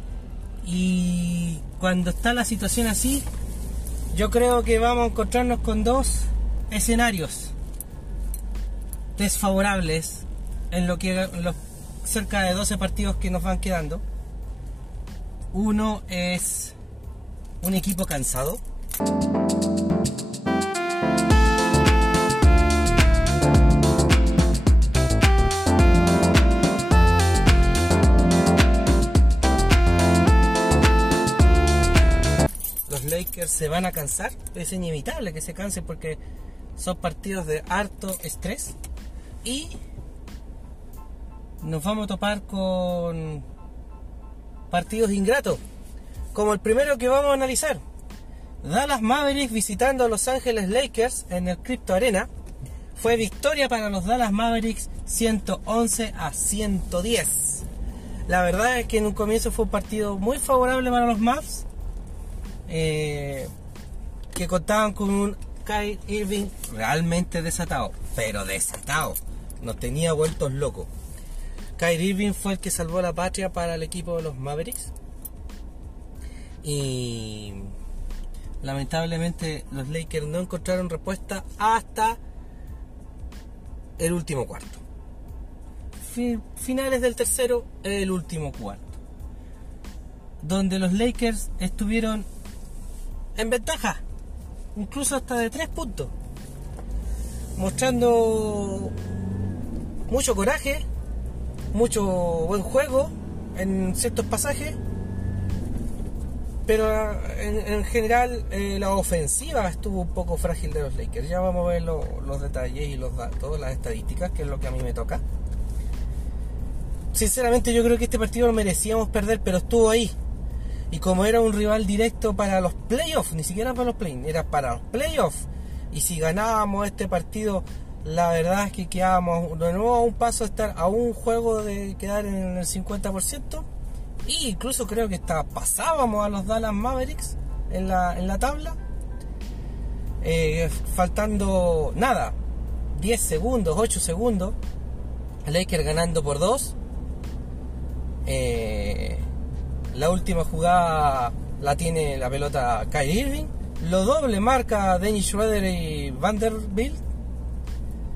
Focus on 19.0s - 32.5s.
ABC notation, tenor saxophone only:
X:1
M:4/4
L:1/8
Q:"Swing 16ths" 1/4=107
K:Dm
V:1 name="Tenor saxophone"
z4 z G F2 | A2 A2 F2 E F- | F z4 E G2 | F2 F2 A G F2 |
F4 z G F2 | A2 A2 F2 E E |]